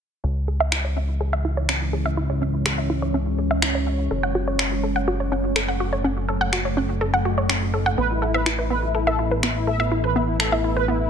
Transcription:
0.24 4.08 C#2 medium
0.24 4.07 E3 medium
0.24 4.07 G#3 medium
0.24 7.94 C#4 medium
0.24 0.29 C#4 medium
0.24 2.15 G#4 medium
0.24 6.00 C#5 medium
0.48 0.57 G#4 medium
0.60 0.66 E5 loud
0.72 0.84 E4 medium
0.72 finger snap loud
0.85 0.93 C#5 medium
0.96 1.02 C#4 medium
1.21 1.30 G#4 medium
1.33 1.38 E5 loud
1.45 1.57 E4 medium
1.57 1.66 C#5 medium
1.69 1.75 C#4 medium
1.69 finger snap loud
1.93 2.02 G#4 medium
2.06 2.11 E5 loud
2.17 2.29 E4 medium
2.17 4.09 F#4 medium
2.30 2.39 C#5 medium
2.42 2.47 C#4 medium
2.66 2.75 G#4 medium
2.66 finger snap loud
2.78 2.83 E5 loud
2.90 3.02 E4 medium
3.02 3.11 C#5 medium
3.14 3.20 C#4 medium
3.38 3.48 G#4 medium
3.51 3.56 E5 loud
3.62 3.74 E4 medium
3.62 finger snap loud
3.75 3.84 C#5 medium
3.87 3.92 C#4 medium
4.11 7.96 F#1 medium
4.11 7.94 F#3 medium
4.11 11.10 A3 medium
4.11 11.10 A4 medium
4.11 4.20 A4 medium
4.23 4.29 F#5 loud
4.35 4.47 F#4 medium
4.47 4.56 C#5 medium
4.59 4.65 C#4 medium
4.59 finger snap loud
4.83 4.93 A4 medium
4.96 5.01 F#5 loud
5.08 5.19 F#4 medium
5.20 5.29 C#5 medium
5.32 5.37 C#4 medium
5.56 5.65 A4 medium
5.56 finger snap loud
5.68 5.74 F#5 loud
5.80 5.92 F#4 medium
5.93 6.01 C#5 medium
6.04 6.10 C#4 medium
6.04 7.96 D#5 medium
6.29 6.38 A4 medium
6.41 6.46 F#5 loud
6.53 6.65 F#4 medium
6.53 finger snap loud
6.65 6.74 C#5 medium
6.77 6.83 C#4 medium
7.01 7.10 A4 medium
7.14 7.19 F#5 loud
7.25 7.37 F#4 medium
7.38 7.47 C#5 medium
7.49 7.55 C#4 medium
7.49 finger snap loud
7.74 7.83 A4 medium
7.86 7.91 F#5 loud
7.98 11.10 A1 medium
7.98 11.10 E3 medium
7.98 11.10 B3 medium
7.98 8.04 B3 medium
7.98 8.07 B4 loud
7.98 11.10 B4 medium
8.10 8.19 E4 medium
8.22 8.31 E4 medium
8.22 8.31 A4 medium
8.34 8.43 B4 medium
8.34 8.40 E5 loud
8.46 8.55 E4 medium
8.46 8.58 E4 medium
8.46 finger snap loud
8.59 8.67 E4 medium
8.59 8.68 B4 medium
8.70 8.76 B3 medium
8.70 8.80 B4 medium
8.83 8.92 E4 medium
8.95 9.04 E4 medium
8.95 9.04 A4 medium
9.07 9.16 A4 medium
9.07 9.12 E5 medium
9.19 9.28 E4 medium
9.19 9.31 E4 medium
9.31 9.40 B4 medium
9.43 9.49 B3 medium
9.43 9.52 E4 medium
9.43 finger snap loud
9.56 9.64 E4 medium
9.67 9.77 A4 medium
9.67 9.76 E5 loud
9.80 9.89 E4 medium
9.80 9.85 E5 loud
9.91 10.01 E4 medium
9.91 10.03 E4 medium
10.04 10.13 B4 medium
10.16 10.21 B3 medium
10.16 10.25 E4 medium
10.28 10.37 E4 medium
10.40 10.49 A4 medium
10.40 finger snap loud
10.52 10.61 E4 medium
10.52 10.58 E5 loud
10.64 10.73 E4 medium
10.64 10.76 E4 medium
10.76 10.85 B4 medium
10.88 10.94 B3 medium
10.88 10.97 E4 medium
11.01 11.09 E4 medium

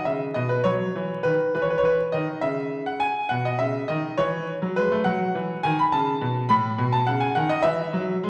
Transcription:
0.05 0.28 C#3 medium
0.05 0.24 E5 medium
0.34 0.57 B2 medium
0.34 0.50 D#5 medium
0.49 0.65 B4 medium
0.64 0.87 F#3 medium
0.64 1.20 C#5 medium
0.95 1.17 E3 medium
1.23 1.46 D#3 medium
1.23 1.53 B4 medium
1.55 1.76 E3 medium
1.55 1.63 B4 medium
1.62 1.71 C#5 medium
1.70 1.79 B4 medium
1.78 1.86 C#5 medium
1.83 2.04 E3 medium
1.83 2.02 B4 medium
2.12 2.35 D#3 medium
2.12 2.42 D#5 medium
2.41 3.06 C#3 medium
2.41 2.82 E5 medium
2.86 3.01 F#5 medium
3.00 3.30 G#5 loud
3.29 3.52 B2 medium
3.29 3.45 F#5 loud
3.45 3.60 D#5 medium
3.59 3.81 C#3 medium
3.59 3.88 E5 medium
3.88 4.10 D#3 medium
3.88 4.15 D#5 medium
4.17 4.49 E3 medium
4.17 4.52 C#5 loud
4.62 4.76 F#3 medium
4.76 4.91 G#3 medium
4.76 4.94 B4 loud
4.92 5.05 A3 medium
5.04 5.26 F#3 medium
5.04 5.63 F#5 loud
5.35 5.56 E3 medium
5.63 5.84 D#3 medium
5.63 5.78 G#5 loud
5.79 5.92 B5 loud
5.92 6.13 C#3 medium
5.92 6.45 A5 loud
6.21 6.41 B2 medium
6.49 6.70 A2 medium
6.49 6.92 B5 loud
6.78 6.99 B2 medium
6.92 7.07 A5 loud
7.07 7.28 C#3 medium
7.07 7.21 F#5 loud
7.20 7.35 G#5 loud
7.35 7.57 D#3 medium
7.35 7.49 F#5 loud
7.49 7.64 D#5 loud
7.62 7.85 E3 medium
7.62 8.16 E5 loud
7.93 8.14 F#3 medium
8.23 8.29 G#3 medium

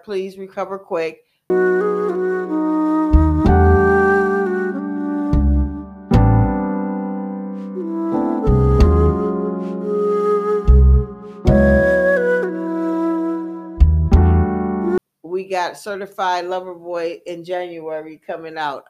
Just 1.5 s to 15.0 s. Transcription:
1.50 3.41 F#3 medium
1.50 3.42 B3 medium
1.50 3.43 D#4 medium
1.50 1.82 F#4 loud
1.50 3.44 F#4 medium
1.81 2.11 G#4 loud
2.09 2.17 F4 medium
2.15 2.48 F#4 medium
2.48 3.48 D#4 loud
3.13 3.39 D#2 medium
3.44 3.72 E2 loud
3.44 6.08 G3 medium
3.44 6.09 A3 medium
3.44 6.10 D4 medium
3.44 4.48 G4 loud
3.49 6.10 F#5 medium
4.46 4.73 F#4 medium
4.73 4.80 C#4 medium
4.79 5.79 D4 medium
5.33 5.59 C#2 medium
6.11 6.40 A1 loud
6.11 8.08 G3 medium
6.11 8.09 B3 medium
6.11 8.09 C4 medium
6.15 8.10 D4 medium
7.75 7.83 F#4 medium
7.82 8.42 E4 medium
8.12 8.79 A3 soft
8.12 8.79 B3 soft
8.12 8.80 C4 soft
8.12 8.80 D4 medium
8.42 8.49 A4 medium
8.47 8.73 C2 medium
8.47 9.47 G#4 loud
8.77 9.06 D#2 loud
8.77 8.86 F3 soft
8.77 11.42 G#3 medium
8.77 11.43 C#4 medium
8.82 11.43 F#3 medium
8.82 11.44 F4 medium
9.82 11.10 G#4 loud
10.68 10.93 C2 medium
11.45 11.73 C#2 loud
11.45 14.08 F#3 medium
11.45 14.09 B3 medium
11.45 12.18 C#5 loud
11.45 14.10 D#5 medium
11.50 14.11 E4 medium
12.17 12.45 B4 loud
12.43 12.51 F#4 medium
12.49 13.81 E4 medium
13.80 14.06 D#2 medium
14.12 14.39 E2 loud
14.12 14.98 G3 medium
14.12 14.98 A3 medium
14.12 14.98 D4 medium
14.17 14.98 F#4 medium
14.83 14.98 F#4 loud

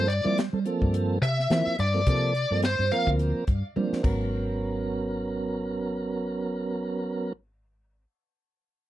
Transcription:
0.00 0.19 G2 medium
0.08 0.36 D5 medium
0.08 closed hi-hat medium
0.24 0.41 F3 medium
0.24 0.49 G3 medium
0.24 0.41 A#3 medium
0.24 0.41 C4 medium
0.24 0.41 E4 medium
0.38 snare medium
0.38 closed hi-hat medium
0.53 0.64 G3 medium
0.53 0.59 C4 soft
0.53 0.60 A4 soft
0.66 1.18 F3 medium
0.66 1.18 A#3 medium
0.66 1.18 C4 medium
0.66 1.19 A4 medium
0.66 closed hi-hat medium
0.82 1.16 G2 medium
0.82 kick medium
0.94 closed hi-hat medium
1.21 1.46 C3 medium
1.21 1.75 E5 medium
1.21 closed hi-hat medium
1.39 snare soft
1.50 1.63 E3 medium
1.50 1.76 F3 medium
1.50 1.77 A#3 medium
1.50 1.77 C4 medium
1.50 1.77 E4 medium
1.50 snare medium
1.50 closed hi-hat medium
1.66 muted fretless electric bass stroke soft
1.79 2.03 G2 medium
1.79 2.60 D5 medium
1.79 closed hi-hat medium
1.94 2.02 F3 medium
1.94 2.02 A#3 medium
1.94 2.02 C4 medium
1.94 2.02 A4 medium
2.07 2.44 C3 medium
2.07 2.33 F3 medium
2.07 2.33 A#3 medium
2.07 2.34 C4 medium
2.07 2.34 A4 medium
2.07 kick medium
2.07 closed hi-hat medium
2.35 closed hi-hat medium
2.50 2.75 G2 medium
2.50 2.67 F3 medium
2.50 2.67 A#3 medium
2.50 2.67 C4 medium
2.50 2.67 A4 medium
2.63 2.91 C5 medium
2.63 snare medium
2.63 closed hi-hat medium
2.79 2.89 G2 medium
2.79 2.85 C4 soft
2.79 2.86 C5 soft
2.91 3.44 F3 medium
2.91 3.44 A#3 medium
2.91 3.44 C4 medium
2.91 3.45 A#4 medium
2.91 3.08 F5 medium
2.91 closed hi-hat soft
3.07 3.31 D2 medium
3.07 kick medium
3.19 closed hi-hat medium
3.47 3.61 G2 medium
3.47 kick medium
3.47 closed hi-hat soft
3.76 4.02 F3 medium
3.76 3.89 G3 medium
3.76 4.02 A#3 medium
3.76 4.02 C4 medium
3.76 4.02 D4 medium
3.76 high tom soft
3.92 muted fretless electric bass stroke soft
3.92 snare soft
4.03 8.03 G#1 medium
4.03 7.33 F#3 medium
4.03 7.33 B3 medium
4.03 7.33 C#4 medium
4.03 7.33 A#4 medium
4.03 kick medium
4.03 crash medium

